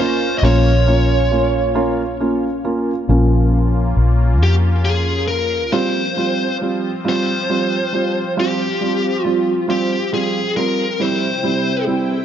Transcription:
0.00 0.39 A#1 medium
0.00 0.25 A#3 medium
0.00 3.05 A#3 medium
0.00 0.25 C#4 medium
0.00 3.05 C#4 medium
0.00 0.25 F4 medium
0.00 3.04 F4 medium
0.00 0.37 C5 medium
0.38 0.44 D#5 medium
0.43 3.04 A#1 medium
0.43 0.69 A#3 medium
0.43 0.69 C#4 medium
0.43 0.69 F4 medium
0.43 2.17 C#5 medium
0.87 1.13 A#3 medium
0.87 1.13 C#4 medium
0.87 1.13 F4 medium
1.31 1.57 A#3 medium
1.31 1.57 C#4 medium
1.31 1.58 F4 medium
1.75 2.01 A#3 medium
1.75 2.01 C#4 medium
1.75 2.01 F4 loud
2.20 2.46 A#3 medium
2.20 2.46 C#4 medium
2.20 2.46 F4 medium
2.64 2.90 A#3 medium
2.64 2.90 C#4 medium
2.64 2.90 F4 medium
3.08 3.93 A#1 medium
3.08 4.37 F3 soft
3.08 5.70 A#3 medium
3.08 4.37 A#3 soft
3.08 5.70 C#4 medium
3.08 4.37 C#4 soft
3.08 5.70 F4 medium
3.97 4.41 A#1 medium
4.41 5.69 F2 medium
4.41 4.55 G4 medium
4.85 5.27 G#4 medium
5.28 5.74 A#4 medium
5.72 10.95 F3 medium
5.72 5.98 G3 medium
5.72 5.99 C4 medium
5.72 12.25 C4 medium
5.72 5.99 F4 medium
5.72 10.96 F4 medium
5.72 6.57 C5 medium
6.17 6.43 G3 medium
6.17 6.43 C4 medium
6.17 6.43 F4 medium
6.61 6.87 G3 medium
6.61 6.87 C4 medium
6.61 6.87 F4 medium
7.04 7.30 G3 medium
7.04 7.31 C4 medium
7.04 7.31 F4 medium
7.09 8.35 C5 medium
7.49 7.75 G3 medium
7.49 7.75 C4 medium
7.49 7.75 F4 medium
7.92 8.18 G3 medium
7.92 8.19 C4 medium
7.92 8.19 F4 medium
8.37 8.62 G3 medium
8.37 8.63 C4 medium
8.37 8.63 F4 medium
8.37 9.25 G4 medium
8.81 9.06 G3 medium
8.81 9.06 C4 medium
8.81 9.07 F4 medium
9.25 9.50 G3 medium
9.25 9.50 C4 medium
9.25 9.65 F4 medium
9.25 9.50 F4 medium
9.68 9.93 G3 medium
9.68 9.94 C4 medium
9.68 9.94 F4 medium
9.68 10.13 G4 medium
10.13 10.38 G3 medium
10.13 10.38 C4 medium
10.13 10.38 F4 medium
10.13 10.56 G#4 medium
10.56 10.81 G3 medium
10.56 10.81 C4 medium
10.56 10.82 F4 medium
10.56 11.01 A#4 medium
11.00 12.25 C3 medium
11.00 11.25 G3 medium
11.00 11.25 C4 medium
11.00 12.25 E4 medium
11.00 11.25 E4 medium
11.00 11.84 C5 medium
11.00 12.25 G5 medium
11.43 11.69 G3 medium
11.43 11.69 C4 medium
11.43 11.69 E4 medium
11.87 12.13 G3 medium
11.87 12.13 C4 medium
11.87 12.13 E4 medium

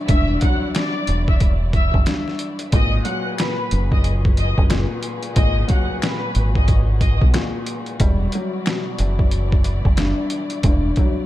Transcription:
0.00 0.10 G2 medium
0.00 2.75 B2 medium
0.00 2.68 E3 medium
0.00 2.68 E4 medium
0.00 2.68 F#4 medium
0.00 2.68 D5 medium
0.08 0.36 E1 loud
0.08 0.73 G2 medium
0.08 0.38 E5 loud
0.08 0.39 E6 medium
0.08 kick loud
0.08 closed hi-hat loud
0.41 2.41 F#3 medium
0.41 0.72 F#5 medium
0.41 0.72 F#6 medium
0.41 kick loud
0.41 closed hi-hat medium
0.75 2.05 G2 medium
0.75 1.25 D5 medium
0.75 1.26 D6 medium
0.75 finger snap medium
0.75 snare loud
0.75 closed hi-hat medium
1.07 1.90 E1 medium
1.07 closed hi-hat medium
1.28 1.40 E5 medium
1.28 1.40 E6 medium
1.28 kick medium
1.40 kick medium
1.40 closed hi-hat medium
1.73 1.92 E5 medium
1.73 1.92 E6 medium
1.73 kick medium
1.73 closed hi-hat medium
1.94 2.05 F#1 medium
1.94 kick medium
2.06 2.72 G2 medium
2.06 finger snap medium
2.06 snare loud
2.06 closed hi-hat medium
2.28 snare soft
2.39 closed hi-hat medium
2.59 closed hi-hat medium
2.72 3.00 G#1 loud
2.72 7.96 A#2 medium
2.72 3.38 A#2 medium
2.72 11.26 F#4 medium
2.72 7.96 G#4 medium
2.72 7.96 B4 medium
2.72 3.03 D#5 loud
2.72 3.03 D#6 medium
2.72 kick loud
2.72 closed hi-hat loud
3.05 5.03 F#3 medium
3.05 3.35 F#5 medium
3.05 3.36 F#6 medium
3.05 closed hi-hat medium
3.37 4.68 A#2 medium
3.37 3.88 B4 medium
3.37 3.88 B5 medium
3.37 finger snap medium
3.37 snare loud
3.37 closed hi-hat medium
3.71 4.54 F#1 medium
3.71 closed hi-hat medium
3.92 4.04 D#5 medium
3.92 4.04 D#6 medium
3.92 kick loud
4.04 closed hi-hat medium
4.25 kick loud
4.37 4.56 D#5 medium
4.37 4.56 D#6 medium
4.37 closed hi-hat medium
4.58 4.85 F#1 loud
4.58 kick loud
4.70 5.35 A#2 medium
4.70 finger snap medium
4.70 snare loud
4.70 closed hi-hat medium
5.03 closed hi-hat medium
5.23 closed hi-hat medium
5.36 5.63 G#1 loud
5.36 6.01 A#2 medium
5.36 5.66 D#5 loud
5.36 5.66 D#6 medium
5.36 kick loud
5.36 closed hi-hat loud
5.68 7.66 F#3 medium
5.68 6.00 F#5 medium
5.68 6.00 F#6 medium
5.68 kick loud
5.68 closed hi-hat medium
6.02 7.32 A#2 medium
6.02 6.52 B4 medium
6.02 6.53 B5 medium
6.02 finger snap medium
6.02 snare loud
6.02 closed hi-hat medium
6.35 7.18 G#1 medium
6.35 closed hi-hat medium
6.55 6.67 D#5 medium
6.55 6.67 D#6 medium
6.55 kick medium
6.68 kick medium
6.68 closed hi-hat medium
7.01 7.19 D#5 medium
7.01 7.20 D#6 medium
7.01 kick medium
7.01 closed hi-hat medium
7.22 7.32 B1 loud
7.22 kick loud
7.33 8.00 A#2 medium
7.33 finger snap medium
7.33 snare loud
7.33 closed hi-hat medium
7.66 closed hi-hat medium
7.86 closed hi-hat medium
7.99 8.27 E1 loud
7.99 11.26 E3 medium
7.99 9.98 G3 medium
7.99 11.26 E4 medium
7.99 11.26 D5 medium
7.99 kick loud
7.99 closed hi-hat loud
8.32 10.32 F#3 medium
8.32 closed hi-hat medium
8.66 10.64 B2 medium
8.66 finger snap medium
8.66 snare loud
8.66 closed hi-hat medium
8.99 9.81 F#1 medium
8.99 closed hi-hat medium
9.19 kick medium
9.31 closed hi-hat medium
9.52 kick loud
9.64 closed hi-hat medium
9.85 10.12 F#1 medium
9.85 kick medium
9.97 10.63 G2 medium
9.97 finger snap medium
9.97 snare loud
9.97 closed hi-hat medium
10.30 closed hi-hat medium
10.50 closed hi-hat medium
10.63 10.91 E1 loud
10.63 11.26 G2 medium
10.63 kick loud
10.63 closed hi-hat loud
10.96 11.26 F#3 medium
10.96 kick loud
10.96 closed hi-hat medium

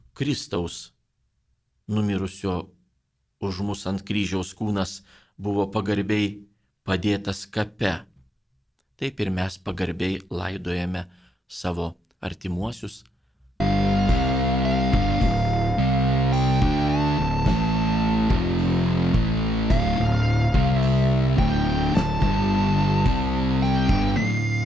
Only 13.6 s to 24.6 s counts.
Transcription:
13.60 14.05 G1 medium
13.60 14.08 G2 medium
13.60 14.08 D3 medium
13.60 14.08 G3 medium
13.60 14.64 F5 medium
14.09 14.90 C2 loud
14.09 14.92 C3 medium
14.09 14.92 G3 loud
14.09 14.92 C4 loud
14.09 kick loud
14.09 open hi-hat medium
14.65 16.39 F5 medium
14.93 15.20 G1 medium
14.93 15.20 G2 medium
14.93 15.20 D3 medium
14.93 kick loud
15.21 15.74 D1 medium
15.21 15.67 D2 medium
15.21 15.67 A2 medium
15.21 kick medium
15.21 open hi-hat medium
15.78 16.58 C2 medium
15.78 16.60 C3 medium
15.78 16.61 G3 loud
15.78 16.61 C4 medium
16.32 16.89 G5 medium
16.32 open hi-hat medium
16.62 17.14 D2 loud
16.62 17.16 D3 medium
16.62 17.16 A3 medium
16.62 17.17 D4 medium
16.62 kick loud
16.89 19.10 A5 medium
17.17 17.44 D1 medium
17.17 17.46 D2 medium
17.17 17.45 A2 medium
17.46 18.26 A1 loud
17.46 18.29 A2 medium
17.46 18.29 E3 medium
17.46 18.29 A3 medium
17.46 kick medium
17.46 snare medium
17.46 open hi-hat soft
18.30 19.10 F1 medium
18.30 19.13 F2 medium
18.30 19.13 C3 loud
18.30 19.13 F3 loud
18.30 kick loud
18.59 open hi-hat soft
19.14 19.66 A1 medium
19.14 19.69 A2 medium
19.14 19.69 E3 loud
19.14 19.69 A3 medium
19.14 kick medium
19.70 19.96 D1 medium
19.70 19.97 D2 medium
19.70 19.97 A2 loud
19.70 20.76 F5 medium
19.70 kick loud
19.70 open hi-hat medium
19.98 20.51 D1 medium
19.98 20.43 D2 medium
19.98 20.43 A2 medium
20.54 21.34 C2 medium
20.54 21.36 C3 medium
20.54 21.37 G3 medium
20.54 21.37 C4 loud
20.54 kick loud
20.76 21.34 E5 medium
20.83 open hi-hat medium
21.38 21.90 D1 loud
21.38 21.92 D2 loud
21.38 21.93 A2 medium
21.38 21.93 D3 loud
21.38 21.95 G5 medium
21.38 kick loud
21.94 22.21 D1 medium
21.94 22.22 D2 medium
21.94 22.22 A2 medium
21.94 23.58 A5 loud
21.94 snare loud
21.94 open hi-hat medium
22.22 23.02 G1 loud
22.22 23.04 G2 medium
22.22 23.05 D3 medium
22.22 23.05 G3 medium
22.22 kick loud
23.06 23.86 C2 loud
23.06 23.88 C3 loud
23.06 23.88 G3 loud
23.06 23.88 C4 loud
23.06 kick loud
23.06 open hi-hat medium
23.63 24.14 G5 loud
23.63 snare soft
23.89 24.15 G1 medium
23.89 24.16 G2 medium
23.89 24.16 D3 medium
23.89 kick loud
24.17 24.62 D2 medium
24.17 24.62 A2 medium
24.17 24.65 F5 medium

